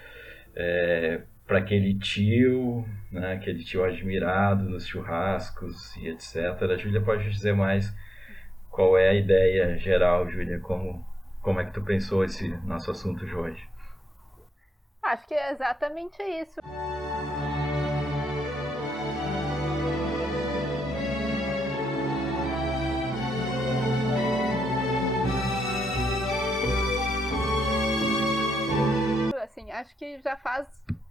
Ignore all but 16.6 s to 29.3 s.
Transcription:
<<
  \new Staff \with { instrumentName = "Violin section" } { \time 3/4 \key d \major \tempo 4 = 85 a''4. fis''8 d''4 | fis''4. e''8 d''8 e''8~ | e''4 a''4 g''4 | fis''4. b''8 a''4 |
e'''4. d'''4. | cis'''2 a''8 r8 | }
  \new Staff \with { instrumentName = "Violin section" } { \time 3/4 \key d \major r4 fis'4 a'8 b'8 | a'8 g'8 b'2 | cis''4 a'8 fis'8 e'4 | a'8 c''8 a'8 fis'8 a'4 |
g'8 fis'8 g'8 a'8 b'8 g'8 | a'8 cis''4. b'4 | }
  \new Staff \with { instrumentName = "Harp" } { \time 3/4 \key d \major \tuplet 3/2 { d8 d'8 a8 fis'8 d''8 a8 d'8 a8 d'8 } | \tuplet 3/2 { d8 d'8 g8 e'8 e''8 g8 d'8 g8 d'8 } | \tuplet 3/2 { cis8 cis'8 a8 e'8 e''8 a8 cis'8 a8 cis'8 } | \tuplet 3/2 { c8 fis8 a8 a'8 d''8 a8 fis8 a8 fis8 } |
\tuplet 3/2 { b,8 b8 d'8 g'8 d''8 d'8 b8 d'8 b8 } | \tuplet 3/2 { cis8 cis'8 e'8 g'8 a'8 e'8 cis'8 e'8 cis'8 } | }
  \new Staff \with { instrumentName = "Viola section" } { \time 3/4 \key d \major << { fis'4 d'4 fis'4 | e'4 d'4 b4 | cis'4 cis'4 e'8 e'8 | fis'4 a'4 a'4 |
g'8 g'8 g'8 g'8 g'8 g'8 | g'8 g'8 g'8 g'8 g'8 g'8 | } \\ { fis2 a8 b8 | a8 g8 b4 b4 | a8 g8 fis8 e4. | a2 fis4 |
g8 g8 g8 g8 g8 g8 | a8 a8 a8 a8 a8 a8 | } >> }
  \new Staff \with { instrumentName = "Cello section" } { \clef bass \time 3/4 \key d \major d2. | d2. | cis2. | c2. |
b,4 b,4 b,4 | cis4 cis4 cis4 | }
  \new Staff \with { instrumentName = "Double bass section" } { \clef bass \time 3/4 \key d \major d,2. | d,2. | cis,2. | c,2. |
b,,4 b,,4 b,,4 | cis,4 cis,4 cis,4 | }
>>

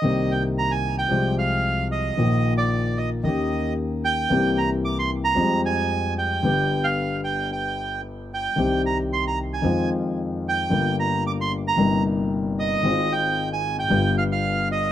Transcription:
<<
  \new Staff \with { instrumentName = "Bandoneon" } { \time 4/4 \key c \minor \tempo 4 = 112 ees''8 g''8 bes''16 aes''8 g''8. f''4 ees''8~ | ees''8. d''8. ees''8 ees''4 r8 g''8~ | g''8 bes''8 d'''16 c'''8 bes''8. aes''4 g''8~ | g''8. f''8. g''8 g''4 r8 g''8~ |
g''8 bes''8 c'''16 bes''8 aes''8. r4 g''8~ | g''8 bes''8 d'''16 c'''8 bes''8. r4 ees''8~ | ees''8 g''8. aes''8 g''8. f''16 f''8. ees''8 | }
  \new Staff \with { instrumentName = "Grand piano" } { \clef bass \time 4/4 \key c \minor <c, c ees bes c' g'>2 <c, c f aes c' g'>2 | <bes,, bes, ees f bes f'>2 <ees, ees bes des' g'>2 | <c, c e bes c' g'>2 <f, f g aes c'>2 | <g,, g, d g b g'>1 |
<c, c ees g c' g'>2 <f, ees f aes c' f'>2 | <g,, g, d g bes f'>2 <g,, g, c g bes ees'>2 | <aes,, aes, ees aes c' f'>2 <g,, g, d g b f'>2 | }
  \new Staff \with { instrumentName = "Upright bass" } { \clef bass \time 4/4 \key c \minor c,2 c,2 | bes,,2 ees,2 | c,2 f,2 | g,,1 |
c,2 f,2 | g,,2 g,,2 | aes,,2 g,,2 | }
>>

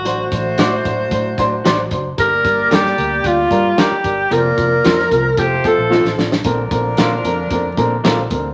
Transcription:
<<
  \new Staff \with { instrumentName = "Clean electric guitar" } { \time 4/4 \key bes \major \tempo 4 = 113 r4 <fis' c'' d''>16 r4. r16 <fis' c'' d''>16 r8. | r4 <g' bes' d''>16 r4. r16 <g' bes' d''>16 r8. | r4 <f' bes' c''>16 r4. r16 <f' a' c''>16 r8. | r4 <d' f' c''>16 r4. r16 <d' f' c''>16 r8. | }
  \new Staff \with { instrumentName = "Alto saxophone" } { \time 4/4 \key bes \major ges'8 r2. r8 | bes'4 g'4 f'4 g'4 | bes'2 g'8 a'4 r8 | r1 | }
  \new Staff \with { instrumentName = "Horn section" } { \time 4/4 \key bes \major <a fis' c''>2.~ <a fis' c''>8 r8 | <bes g' d''>2.~ <bes g' d''>8 r8 | <bes f' d''>4. r8 <a f' c''>4. r8 | <f d' bes'>2.~ <f d' bes'>8 r8 | }
  \new Staff \with { instrumentName = "Upright piano" } { \time 4/4 \key bes \major <fis d' c''>8 <fis d' c''>8 <fis d' c''>8 <fis d' c''>8 <fis d' c''>8 <fis d' c''>8 <fis d' c''>8 <fis d' c''>8 | <g d' bes'>8 <g d' bes'>8 <g d' bes'>8 <g d' bes'>8 <g d' g'>8 <g d' bes'>8 <g d' bes'>8 <g d' bes'>8 | <f c' bes'>8 <f c' bes'>8 <f c' bes'>8 <f c' bes'>8 <f c' a'>8 <f c' a'>8 <f c' f'>8 <f c' d'>8 | <d c' bes'>8 <d c' bes'>8 <d c' bes'>8 <d c' bes'>8 <d c' bes'>8 <d c' bes'>8 <d c' bes'>8 <d c' bes'>8 | }
  \new Staff \with { instrumentName = "Fingered electric bass" } { \clef bass \time 4/4 \key bes \major a,,8 a,,8 a,8 a,8 a,8 a,8 a,,8 fis,,8 | g,,8 g,,8 g,8 d,8 d,8 g,8 r8 g,,8 | f,,8 f,,8 f,8 c,8 f,,8 r16 bes,,8 a,,16 a,,8 | bes,,8 bes,,8 bes,8 f,8 f,8 bes,8 bes,,8 d,8 | }
  \new DrumStaff \with { instrumentName = "Drums" } \drummode { \time 4/4 hh8 <hh bd>8 <hh sn>8 <hh bd>8 <hh bd>8 <hh bd>8 <hh sn>8 <hh bd>8 | <hh bd>8 <hh bd>8 <hh sn>16 sn16 hh8 <hh bd>8 <hh bd>8 <hh sn>8 <hh bd>8 | hh8 <hh bd>8 <hh sn>16 sn16 <hh bd>8 <hh bd>8 <hh bd>8 sn16 sn16 sn16 sn16 | <hh bd>8 <hh bd>8 <hh sn>8 hh8 <hh bd>8 <hh bd>8 <hh sn>8 <hh bd>8 | }
>>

